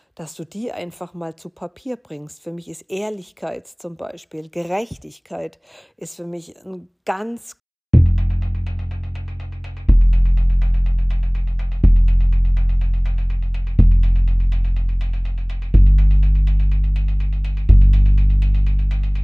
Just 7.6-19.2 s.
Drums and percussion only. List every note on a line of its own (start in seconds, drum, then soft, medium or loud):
7.93 closed hi-hat soft
8.06 closed hi-hat soft
8.18 closed hi-hat medium
8.30 closed hi-hat soft
8.42 closed hi-hat soft
8.55 closed hi-hat soft
8.67 closed hi-hat medium
8.79 closed hi-hat soft
8.91 closed hi-hat soft
9.03 closed hi-hat soft
9.15 closed hi-hat medium
9.28 closed hi-hat soft
9.40 closed hi-hat soft
9.52 closed hi-hat soft
9.64 closed hi-hat medium
9.77 closed hi-hat soft
9.89 closed hi-hat soft
10.01 closed hi-hat soft
10.13 closed hi-hat medium
10.25 closed hi-hat soft
10.37 closed hi-hat soft
10.50 closed hi-hat soft
10.62 closed hi-hat medium
10.74 closed hi-hat soft
10.86 closed hi-hat soft
10.99 closed hi-hat soft
11.10 closed hi-hat medium
11.23 closed hi-hat soft
11.35 closed hi-hat soft
11.47 closed hi-hat soft
11.59 closed hi-hat medium
11.72 closed hi-hat soft
11.84 closed hi-hat soft
11.96 closed hi-hat soft
12.08 closed hi-hat medium
12.21 closed hi-hat soft
12.32 closed hi-hat soft
12.45 closed hi-hat soft
12.57 closed hi-hat medium
12.69 closed hi-hat soft
12.81 closed hi-hat soft
12.94 closed hi-hat soft
13.06 closed hi-hat medium
13.18 closed hi-hat soft
13.30 closed hi-hat soft
13.42 closed hi-hat soft
13.54 closed hi-hat medium
13.67 closed hi-hat soft
13.79 closed hi-hat soft
13.91 closed hi-hat soft
14.03 closed hi-hat medium
14.16 closed hi-hat soft
14.28 closed hi-hat soft
14.40 closed hi-hat soft
14.52 closed hi-hat medium
14.64 closed hi-hat soft
14.76 closed hi-hat soft
14.89 closed hi-hat soft
15.01 closed hi-hat medium
15.13 closed hi-hat soft
15.25 closed hi-hat soft
15.38 closed hi-hat soft
15.50 closed hi-hat medium
15.62 closed hi-hat soft
15.74 closed hi-hat soft
15.86 closed hi-hat soft
15.98 closed hi-hat medium
16.11 closed hi-hat soft
16.23 closed hi-hat soft
16.35 closed hi-hat soft
16.47 closed hi-hat medium
16.60 closed hi-hat soft
16.72 closed hi-hat soft
16.84 closed hi-hat soft
16.96 closed hi-hat medium
17.08 closed hi-hat soft
17.20 closed hi-hat soft
17.33 closed hi-hat soft
17.45 closed hi-hat medium
17.57 closed hi-hat soft
17.69 closed hi-hat soft
17.81 closed hi-hat soft
17.93 closed hi-hat medium
18.06 closed hi-hat soft
18.18 closed hi-hat soft
18.30 closed hi-hat soft
18.42 closed hi-hat medium
18.55 closed hi-hat soft
18.66 closed hi-hat soft
18.79 closed hi-hat soft
18.91 closed hi-hat medium
19.03 closed hi-hat soft
19.15 closed hi-hat soft